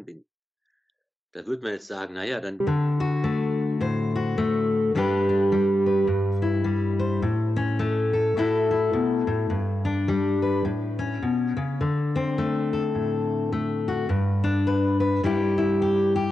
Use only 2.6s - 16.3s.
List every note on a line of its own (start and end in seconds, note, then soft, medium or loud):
2.67 4.94 D3 medium
3.00 4.13 F#4 medium
3.24 4.37 A3 medium
3.81 4.91 A2 medium
3.81 4.91 C5 medium
4.16 4.92 F#4 medium
4.38 4.91 A3 medium
4.95 6.06 G2 medium
4.95 5.51 G3 medium
4.95 5.28 D4 soft
4.95 6.06 G4 medium
4.95 5.85 B4 medium
5.29 6.06 D4 soft
5.52 6.63 G3 medium
5.86 6.06 B4 soft
6.07 7.22 G2 medium
6.42 7.19 E4 soft
6.64 7.22 G3 medium
6.99 7.19 C5 medium
7.22 8.34 A2 medium
7.56 8.34 C#4 medium
7.79 8.37 A3 medium
8.13 8.39 A4 soft
8.37 8.93 A2 medium
8.37 9.53 A3 medium
8.37 8.70 E4 medium
8.37 9.49 F#4 soft
8.37 9.53 A4 medium
8.71 9.48 E4 medium
8.93 9.27 B2 medium
9.27 9.49 A2 medium
9.50 10.64 G2 medium
9.85 10.63 D4 medium
10.08 10.65 G3 medium
10.42 10.62 B4 soft
10.65 11.22 A2 medium
10.99 11.77 C#4 medium
11.22 11.56 B2 medium
11.56 11.80 C#3 medium
11.81 14.09 D3 medium
12.16 14.09 C4 medium
12.38 13.51 A3 medium
12.73 14.07 A4 soft
12.95 14.06 A2 soft
13.52 14.06 A3 medium
13.88 14.07 F#4 medium
14.09 15.22 G2 medium
14.44 15.20 D4 medium
14.67 14.99 B4 medium
15.00 15.20 B4 medium
15.24 16.31 G2 medium
15.24 16.31 G3 medium
15.24 15.57 E4 soft
15.24 15.80 G4 medium
15.58 16.31 E4 medium
15.82 16.14 G4 medium
16.16 16.31 G4 medium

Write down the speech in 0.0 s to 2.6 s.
bin. Da würde man jetzt sagen, naja, dann